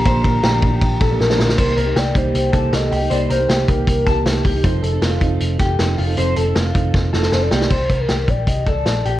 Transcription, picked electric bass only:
\new Staff \with { instrumentName = "Picked electric bass" } { \clef bass \time 4/4 \key c \dorian \tempo 4 = 157 bes,,8 bes,,8 bes,,8 bes,,8 bes,,8 bes,,8 bes,,8 bes,,8 | c,8 c,8 c,8 c,8 c,8 c,8 c,8 c,8 | c,8 c,8 c,8 c,8 c,8 c,8 c,8 c,8 | f,,8 f,,8 f,,8 f,,8 f,,8 f,,8 f,,8 f,,8 |
f,,8 f,,8 f,,8 f,,8 f,,8 f,,8 f,,8 c,8 | c,8 c,8 c,8 bes,,8 c,8 c,8 bes,,8 bes,,8 | }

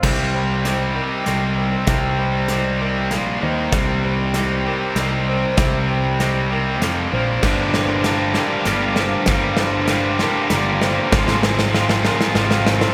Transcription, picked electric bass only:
\new Staff \with { instrumentName = "Picked electric bass" } { \clef bass \time 3/4 \key c \minor \tempo 4 = 97 c,2 c,4 | c,2 bes,,8 ees,8 | c,2 c,4 | c,2 f,8 bes,,8 |
g,,2 g,,4 | g,,2 g,,4 | aes,,2 aes,,4 | }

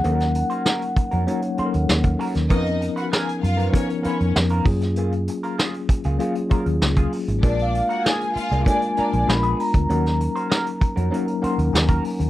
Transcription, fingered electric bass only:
\new Staff \with { instrumentName = "Fingered electric bass" } { \clef bass \time 4/4 \key ees \minor \tempo 4 = 98 ees,8. r4 f,16 r8. ees,16 ees,8 r16 ees,16 | f,8. r8. ges,8 r8. f,16 f,8 ges,8~ | ges,8. r4 des,16 r8. ees,16 des,8 r16 aes,,16 | bes,,8. r4 c,16 r8. bes,,16 bes,,8 r16 d,16 |
ees,8. r4 f,16 r8. ees,16 ees,8 r16 ees,16 | }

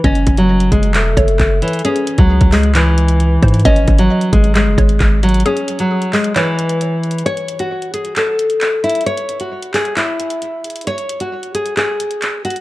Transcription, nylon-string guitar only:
\new Staff \with { instrumentName = "Nylon-string guitar" } { \time 4/4 \key gis \phrygian \tempo 4 = 133 cis'8. fis8. gis8 a4. e8 | cis'8. fis8. gis8 e2 | cis'8. fis8. gis8 gis4. fis8 | cis'8. fis8. gis8 e2 |
cis''8. fis'8. gis'8 a'4. e'8 | cis''8. fis'8. gis'8 e'2 | cis''8. fis'8. gis'8 gis'4. fis'8 | }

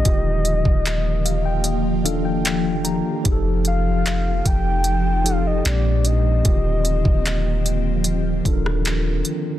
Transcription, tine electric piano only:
\new Staff \with { instrumentName = "Tine electric piano" } { \time 4/4 \key ees \lydian \tempo 4 = 75 << { r4. f''16 g''16 ees''8 f''16 g''16 g''8 bes''8 | r1 | r1 | } \\ { <d ees f' g'>4~ <d ees f' g'>16 r4 r16 <ees d' f' a'>4 r8 | <f ees' g' aes' a'>4~ <f ees' g' aes' a'>16 r4 r16 <f ees' g' a'>8 <bes, aes c' d' g'>4 | <d ees f' g'>4~ <d ees f' g'>16 r4 r16 <ees d' f' a' bes'>4 r8 | } >> }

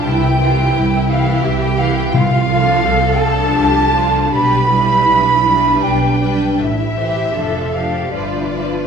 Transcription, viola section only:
\new Staff \with { instrumentName = "Viola section" } { \time 3/4 \key c \major \tempo 4 = 80 <e e'>8 <e e'>4 <e e'>4 <e e'>8 | r8 <f d'>4 <f d'>4 <f d'>8 | <g d'>8 <g d'>4 <g d'>4 <g d'>8 | r8 <e e'>8 <f d'>8 <f d'>8 <f d'>8 <f d'>8 | }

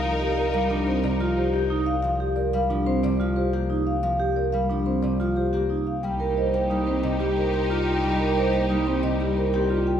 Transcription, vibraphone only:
\new Staff \with { instrumentName = "Vibraphone" } { \time 6/4 \key c \minor \tempo 4 = 180 r8 g'8 bes'8 r8 d'8 c'8 r8 f'8 g'8 r8 ees'8 r8 | r8 g'8 bes'8 r8 d'8 c'8 r8 f'8 g'8 r8 ees'8 r8 | r8 g'8 bes'8 r8 d'8 c'8 r8 f'8 g'8 r8 ees'8 r8 | r8 bes'8 c''8 r8 ees'8 c'8 r8 g'8 bes'8 r8 f'8 r8 |
r8 bes'8 c''8 r8 ees'8 c'8 r8 g'8 bes'8 r8 f'8 r8 | }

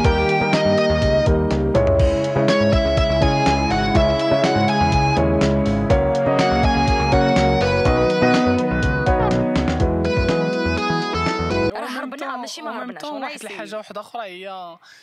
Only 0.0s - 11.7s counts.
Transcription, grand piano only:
\new Staff \with { instrumentName = "Grand piano" } { \time 4/4 \key b \major \tempo 4 = 123 <g ais dis' ais'>8. <g ais dis' ais'>4. r16 <g ais dis' ais'>4 <gis cis' e' cis''>8~ | <gis cis' e' cis''>8. <gis cis' e' cis''>4. r16 <gis cis' e' cis''>4~ <gis cis' e' cis''>16 r16 | <gis cis' e' cis''>8. <gis cis' e' cis''>4. r16 <gis cis' e' cis''>4~ <gis cis' e' cis''>16 r16 | <ais cis' fis' cis''>8. <ais cis' fis' dis''>4. r16 <ais cis' fis' cis''>4~ <ais cis' fis' cis''>16 r16 |
<b dis' fis' dis''>8. <b dis' fis' dis''>4. r16 <b dis' fis' cis''>4~ <b dis' fis' cis''>16 r16 | \key e \major <gis e' fis' b'>4 <gis e' fis' gis'>4.~ <gis e' fis' gis'>16 r8. <gis e' fis' b'>8 | }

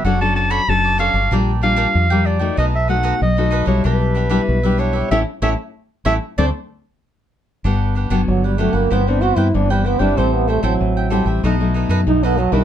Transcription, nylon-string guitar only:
\new Staff \with { instrumentName = "Nylon-string guitar" } { \time 4/4 \key d \major \tempo 4 = 95 << { <cis' d' a'>16 <cis' d' a'>8. <cis' d' a'>8 <cis' d' a'>16 r16 <g d' f'>16 r16 <g d' f'>8. <g d' f'>8 <a ees' fis'>16~ | <a ees' fis'>16 r16 <a dis' fis'>8 r16 <a dis' fis'>8 <g d' e'>4 <g d' e'>8 <g d' e'>8. | <a cis' e'>8 <a cis' e'>8 r8 <a cis' e'>8 <a c' d'>8 r4. | \key g \major <b d'>8. <fis b d'>8. <fis b d'>8 <e b c'>16 <e b c'>8. <e b c'>8. <g c' e'>16~ |
<g c' e'>8. <c' e'>8. <g c' e'>8 <fis a dis'>16 <fis a dis'>8. <fis a dis'>8 r16 <g d' e'>16 | } \\ { fis4 fis4 bes,4 f4 | b,4 fis4 b,4 b,4 | r1 | g,4 d4 g,4 g,4 |
a,4 e4 b,4 fis,4 | } >> }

